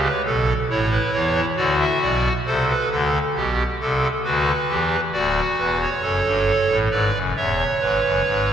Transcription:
0.02 0.22 B4 medium
0.25 0.53 B1 medium
0.25 0.53 B2 medium
0.25 0.53 A4 medium
0.70 0.97 A1 medium
0.70 0.97 A2 medium
0.70 1.46 E4 medium
0.70 0.89 C#5 medium
0.91 1.10 B4 medium
1.13 1.41 E2 medium
1.13 1.41 E3 medium
1.13 1.41 C#5 medium
1.56 1.84 D2 medium
1.56 1.85 D3 medium
1.56 2.33 F#4 medium
1.56 1.76 D5 medium
1.79 1.98 E5 medium
2.01 2.29 B1 medium
2.01 2.29 B2 medium
2.01 2.29 D5 medium
2.45 2.73 C2 medium
2.45 2.73 C3 medium
2.45 2.89 A4 medium
2.45 2.65 C5 medium
2.69 2.88 B4 medium
2.91 3.18 D2 medium
2.91 3.18 D3 medium
2.91 3.18 A4 medium
3.35 3.63 B1 medium
3.35 3.63 B2 medium
3.35 3.63 G4 medium
3.80 4.07 C2 medium
3.80 4.07 C3 medium
3.80 4.07 A4 medium
4.24 4.52 D2 medium
4.24 4.51 D3 medium
4.24 4.52 F#4 medium
4.24 5.01 B4 medium
4.68 4.96 E2 medium
4.68 4.96 E3 medium
4.68 4.96 G4 medium
5.13 5.41 D1 medium
5.13 5.41 D2 medium
5.13 5.89 F#4 medium
5.13 5.40 D5 medium
5.58 5.86 E1 medium
5.58 5.86 E2 medium
5.58 5.77 B4 medium
5.81 6.76 C#5 medium
6.01 6.21 F#1 medium
6.01 6.20 F#2 medium
6.01 6.78 A4 medium
6.23 6.51 G1 medium
6.23 6.52 G2 medium
6.68 6.88 A1 medium
6.68 6.88 A2 medium
6.91 7.10 G#1 medium
6.91 7.10 G#2 medium
6.91 7.18 B4 medium
6.91 7.18 D5 medium
7.13 7.33 F#1 medium
7.13 7.33 F#2 medium
7.36 7.64 E1 medium
7.36 7.63 E2 medium
7.36 8.53 C#5 medium
7.36 7.64 E5 medium
7.80 8.00 G#1 medium
7.80 8.00 G#2 medium
7.80 8.53 B4 medium
8.01 8.21 F#1 medium
8.01 8.21 F#2 medium
8.25 8.52 G#1 medium
8.25 8.53 G#2 medium

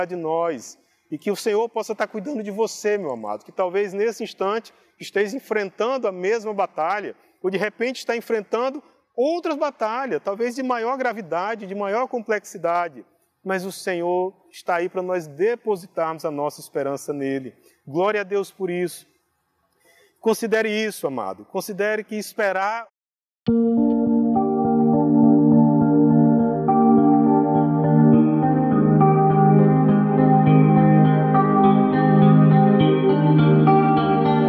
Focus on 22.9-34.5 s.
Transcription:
23.48 34.49 D#3 medium
23.48 24.05 A#3 medium
23.48 28.10 A#3 medium
23.48 28.10 D4 medium
23.48 34.49 G4 medium
23.77 24.92 D4 soft
24.06 24.63 A#3 soft
24.35 26.68 G4 medium
24.64 25.21 A#3 medium
24.93 25.51 D4 soft
25.23 25.80 A#3 soft
25.52 26.09 D4 medium
25.81 26.38 A#3 medium
26.10 27.25 D4 soft
26.39 26.96 A#3 medium
26.68 28.74 G4 medium
26.97 27.54 A#3 medium
27.26 27.83 D4 soft
27.55 28.19 A#3 medium
27.84 28.19 D4 medium
28.13 30.46 D#3 medium
28.13 32.76 G#3 medium
28.13 32.76 C4 medium
28.43 29.57 C4 medium
28.71 29.29 G#3 soft
29.01 31.34 G4 medium
29.30 29.87 G#3 medium
29.59 30.17 C4 medium
29.88 31.04 G#3 medium
30.18 30.75 C4 medium
30.47 32.80 D#3 medium
30.76 31.92 C4 medium
31.05 31.62 G#3 soft
31.34 33.67 G4 medium
31.64 32.21 G#3 medium
31.93 32.50 C4 soft
32.22 32.86 G#3 soft
32.51 32.86 C4 soft
32.80 34.49 D#3 medium
32.80 34.49 A#3 medium
32.80 34.49 D4 medium
33.09 34.24 D4 medium
33.38 33.96 A#3 soft
33.67 34.49 G4 medium
33.97 34.49 A#3 medium
34.25 34.49 D4 medium

